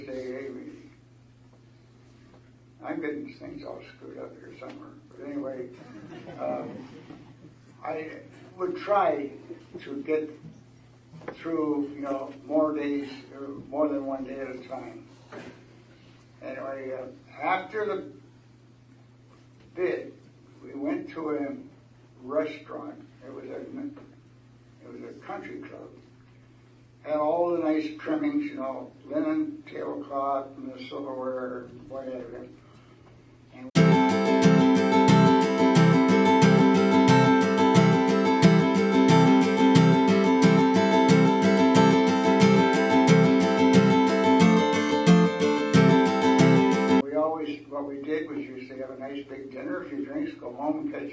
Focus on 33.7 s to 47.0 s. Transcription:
X:1
M:4/4
L:1/8
Q:1/4=180
K:C
V:1 name="Steel-string acoustic guitar"
[C,E,G,CEA] [G,CEA] [G,CEA] [G,CEA] [C,E,G,CEA] [G,CEA] [G,CEA] [G,CEA] | [C,E,G,CEA] [G,CEA] [G,CEA] [G,CEA] [C,E,G,CEA] [G,CEA] [G,CEA] [G,CEA] | [C,E,G,CEA] [G,CEA] [G,CEA] [G,CEA] [C,E,G,CEA] [G,CEA] [G,CEA] [G,CEA] | [C,E,G,CEA] [G,CEA] [G,CEA] [G,CEA] [C,E,G,CEA] [G,CEA] [G,CEA] [G,CEA] |
[C,E,G,CEA] [G,CEA] [G,CEA] [G,CEA] [C,E,G,CEA] [G,CEA] [G,CEA] [G,CEA] | [C,E,G,CEA] [G,CEA] [G,CEA] [G,CEA] [C,E,G,CEA] [G,CEA] [G,CEA] [G,CEA] | [C,E,G,CEA] [G,CEA] [G,CEA] [G,CEA] [C,E,G,CEA] [G,CEA] [G,CEA] [G,CEA] | [C,E,G,CEA] [G,CEA] [G,CEA] [G,CEA] [C,E,G,CEA] [G,CEA] [G,CEA] [G,CEA] |
[F,A,DAc] [DAc] [A,DAc] [DAc] [F,A,DAc] [DAc] [A,DAc] [DAc] | [C,E,G,CEA] [G,CEA] [G,CEA] [G,CEA] [C,E,G,CEA] [G,CEA] [G,CEA] [G,CEA] |]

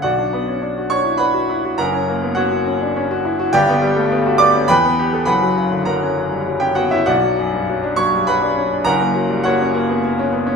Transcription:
X:1
M:3/4
L:1/16
Q:1/4=102
K:Bm
V:1 name="Grand piano"
[Fdf]6 [cc']2 [Bfb]4 | [^Af^a]4 [Fcf]6 z2 | [Gdg]6 [dd']2 [Bgb]4 | [Bfb]4 [^Af^a]4- [Afa] [Gg] [Ff] [Ee] |
[Fdf]6 [cc']2 [Bfb]4 | [^Af^a]4 [Fcf]6 z2 |]
V:2 name="Grand piano"
B,,, D B, C D F D E D F E F | [F,,,F,,] C ^A, B, C F C D C F E F | [G,,,G,,] B, G, A, B, F B, C E,, B, G A | [F,,,F,,] F, C, D, F, C F, G, F, C B, C |
B,,, F, F,, G,, F, D F, G, F, D C D | [F,,,F,,] ^A, F, G, A, C A, B, A, C B, C |]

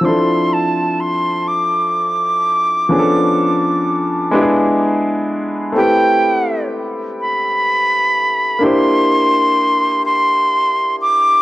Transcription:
X:1
M:6/8
L:1/8
Q:3/8=42
K:Am
V:1 name="Flute"
c' a c' d'3- | d'4 z2 | g2 z b3 | c'3 c'2 d' |]
V:2 name="Grand piano"
[F,CDEA]6 | [F,B,^CD^GA]3 [^G,B,DE=G^G]3 | [A,CEGB]6 | [_B,DEGc]6 |]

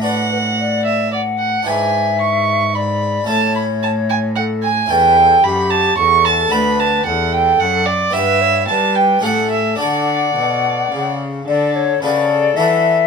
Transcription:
X:1
M:3/4
L:1/8
Q:1/4=111
K:A
V:1 name="Violin"
f3 e d f | g2 c'2 b2 | a b a g f g | [K:D] g2 b a c' a |
b a f g f d | e2 a g f e | d4- d z | A2 B A3 |]
V:2 name="Flute"
d B d2 f2 | e4 d2 | c4 A z | [K:D] B A G2 A2 |
B2 A4 | B c B2 A2 | f4- f z | d c d2 e2 |]
V:3 name="Harpsichord"
[DFB]6 | [DEB]6 | [CEA]6 | [K:D] [CEA]6 |
[DFA]6 | [B,GB]4 [CGA]2 | [DFA]6 | z2 [DFA]2 [DFA]2 |]
V:4 name="Harpsichord" clef=bass
A,,6 | G,,6 | A,,6 | [K:D] E,,2 F,,2 E,,2 |
D,,2 E,,2 F,,2 | G,,2 G,2 A,,2 | D,2 B,,2 C,2 | D,2 C,2 E,2 |]
V:5 name="Cello" clef=bass
A,,6 | G,,6 | A,,6 | [K:D] E,,2 F,,2 E,,2 |
D,,2 E,,2 F,,2 | G,,2 G,2 A,,2 | D,2 B,,2 C,2 | D,2 C,2 E,2 |]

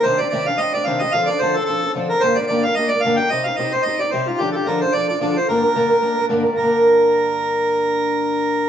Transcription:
X:1
M:4/4
L:1/16
Q:"Swing" 1/4=221
K:Gm
V:1 name="Accordion"
c2 d2 d2 f2 e2 d2 f2 e2 | f2 d2 c2 A2 A4 z2 B2 | c2 d2 d2 f2 e2 d2 f2 g2 | e2 f2 e2 c2 e2 d2 c2 F2 |
G3/2 A/2 G2 B2 c2 d2 d2 d2 c2 | B12 z4 | B16- | B16 |]
V:2 name="Twelve-string acoustic guitar"
[C,E,G,CDG]2 [G,CDG]2 [C,E,G,CDG]2 [G,CDG]2 [G,CDG]2 [G,CDG]2 [C,E,G,CDG]2 [G,CDG]2 | [D,F,CDA]2 [CDA]2 [D,F,CDA]2 [CDA]2 [F,CDA]2 [CDA]2 [D,F,CDA]2 [CDA]2 | [G,,D,G,B,DG]2 [G,B,DG]2 [G,,D,G,B,DG]2 [G,B,DG]2 [G,B,DG]2 [G,B,DG]2 [G,,D,G,B,DG]2 [G,B,DG]2 | [C,G,CEG]2 [CEG]2 [C,G,CEG]2 [CEG]2 [G,CEG]2 [CEG]2 [C,G,CEG]2 [CEG]2 |
[D,F,DFA]2 [DFA]2 [D,F,DFA]2 [DFA]2 [F,DFA]2 [DFA]2 [D,F,DFA]2 [DFA]2 | [G,,D,G,B,DB]2 [G,B,DB]2 [G,,D,G,B,DB]2 [G,B,DB]2 [G,B,DB]2 [G,B,DB]2 [G,,D,G,B,DB]2 [G,B,DB]2 | [G,,D,G,B,DB]16- | [G,,D,G,B,DB]16 |]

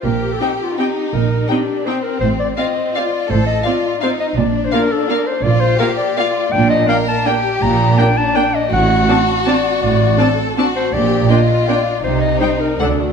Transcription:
X:1
M:3/4
L:1/16
Q:1/4=164
K:Bb
V:1 name="Violin section"
z4 g4 g4 | z4 g4 g4 | z4 f4 f4 | z4 f4 f4 |
z4 f4 f4 | z4 f4 f4 | [K:Gm] z4 g4 g4 | z4 g4 g4 |
z4 a4 a4 | z4 a4 a4 | z4 g4 g4 | z4 g4 ^f4 |]
V:2 name="Clarinet"
B3 A G2 F2 G4 | B4 G4 c2 B2 | c2 d2 e4 d4 | c2 e2 d4 c2 e2 |
d3 c B2 A2 B2 c2 | d2 c2 B2 d2 d4 | [K:Gm] g2 e2 f2 a2 g4 | b4 g2 a2 g2 e2 |
^f4- f z3 d4 | d6 z4 c2 | d4 e4 d4 | c2 e2 c2 B2 A2 ^F2 |]
V:3 name="Violin section"
G8 E4- | E4 D4 C4- | C4 C4 F4 | A4 F4 E4 |
D12 | F4 G4 F4 | [K:Gm] D4 B4 G4- | G4 D8 |
^F12- | ^F4 A4 F4 | G4 F8 | E8 D4 |]
V:4 name="Viola section"
z4 [CE]4 [CE]4 | z4 [CE]4 [CE]4 | z4 [CF]4 [CF]4 | z4 [CF]4 [CF]4 |
z4 [B,F]4 [B,F]4 | z4 [B,F]4 [B,F]4 | [K:Gm] z4 [B,D]4 [B,D]4 | z4 [B,D]4 [B,D]4 |
z4 [CD]4 [CD]4 | z4 [CD]4 [CD]4 | z4 [B,D]4 [B,D]4 | z4 [G,E]4 [D,D]4 |]
V:5 name="Cello section" clef=bass
B,,4 z8 | B,,4 z8 | A,,4 z8 | A,,4 z8 |
B,,4 z8 | B,,4 z8 | [K:Gm] B,,4 z8 | B,,4 z8 |
A,,4 z8 | A,,4 z8 | B,,4 z8 | C,4 z4 D,,4 |]
V:6 name="Double bass section" clef=bass
B,,,4 z8 | B,,,4 z8 | A,,,4 z8 | A,,,4 z8 |
B,,,4 z8 | B,,,4 z8 | [K:Gm] B,,,4 z8 | B,,,4 z8 |
A,,,4 z8 | A,,,4 z8 | B,,,4 z8 | C,,4 z4 D,,4 |]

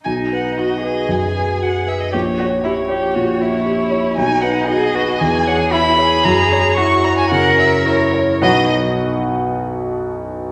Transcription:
X:1
M:4/4
L:1/16
Q:1/4=115
K:B
V:1 name="Violin"
g2 f2 d4 g4 f2 e d | c4 c12 | g2 f2 d4 g2 f g b4 | a4 c'2 a g f2 e2 c4 |
d2 z12 z2 |]
V:2 name="Grand piano"
B,,,2 B2 F2 B2 F,,2 B2 F2 B2 | A,,,2 c2 =G2 c2 A,,2 c2 G2 c2 | B,,,2 B2 F2 B2 E,,2 c2 E2 c2 | F,,2 c2 E2 c2 C,2 c2 E2 c2 |
[B,,,B,,DFBf]2 z12 z2 |]
V:3 name="Cello"
D4 F2 G8- G2 | =G2 F2 E2 G2 F2 E6 | D4 G2 F2 G4 E2 G2- | G4 F4 A4 A2 z2 |
F,2 z12 z2 |]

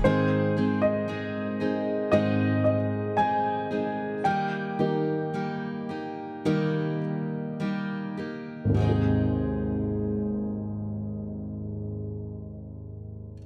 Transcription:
X:1
M:4/4
L:1/16
Q:1/4=53
K:Ab
V:1 name="Steel-string acoustic guitar"
[A,,E,A,CEA]2 [A,CEA]2 [A,CEA]2 [A,CEA]2 [A,,E,A,CEA]4 [A,CEA]2 [A,CEA]2 | [E,G,B,EG]2 [B,EG]2 [G,B,EG]2 [B,EG]2 [E,G,B,EG]4 [G,B,EG]2 [B,EG]2 | [A,,E,A,CEA]16 |]
V:2 name="Upright piano"
c3 e4- e e2 e2 a4 | g12 z4 | z16 |]
V:3 name="Upright piano" clef=bass
[A,,E,C]8 [A,,E,C]2 z6 | z2 [E,G,B,]6 [E,G,B,]2 z6 | [A,,,E,,C,A,EA]16 |]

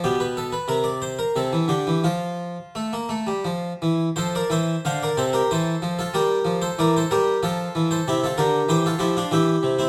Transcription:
X:1
M:3/4
L:1/16
Q:1/4=92
K:F
V:1 name="Harpsichord"
G =B A B _B d c B A2 G2 | F8 z4 | [Ac] [Bd] [ce]2 [cf] [Bd] [Ac] [GB] [Ac]3 [FA] | [GB]3 [Ac] [Bd] [Ac] [GB]2 [FA]3 [Ac] |
[EG] [FA] [GB]2 [Gc] [FA] [EG] [DF] [EG]3 [CE] |]
V:2 name="Harpsichord" clef=bass
=B,,4 C,4 C, E, D, E, | F,4 A, B, A, G, F,2 E,2 | F,2 E,2 D,2 C,2 E,2 F,2 | G,2 F,2 E,2 G,2 F,2 E,2 |
C,2 D,2 E,2 F,2 E,2 C,2 |]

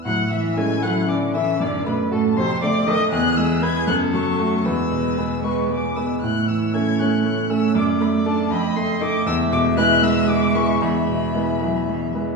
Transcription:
X:1
M:6/8
L:1/8
Q:3/8=78
K:A
V:1 name="Violin"
f' e' g' f' d' e' | d' b a =c' d' _e' | f' e' g' f' c'2 | e'3 c' d' e' |
f' e' g' f'2 e' | d' b a b =c' d' | e' d' f' e' d' c' | b4- b z |]
V:2 name="Violin"
f e g f d e | d B A =c d _e | G3 A3 | B3 B2 z |
c6 | d3 _e3 | e6- | e4- e z |]
V:3 name="Grand piano"
A,, E, [CEA] [CEA] C [CEA] | F,, A, [FA] =F,, A, [_EA] | E,, G, [B,B] F,, F, [A,F] | E,, B,, [G,B,B] [G,B,B] G, [G,B,B] |
A,, E, [A,CA] [A,CA] A, [A,CA] | F,, A, [DA] =F,, A, [_EA] | E,, B,, [G,EB] [G,EB] G, [G,EB] | E,, B,, [G,EB] [G,EB] G, [G,EB] |]
V:4 name="Cello" clef=bass
F, E, G, F, D, E, | D, B,, A,, =C, D, _E, | E,3 F,3 | G,3 G,2 z |
A,6- | A,6 | G,6- | G,3 F, E, G, |]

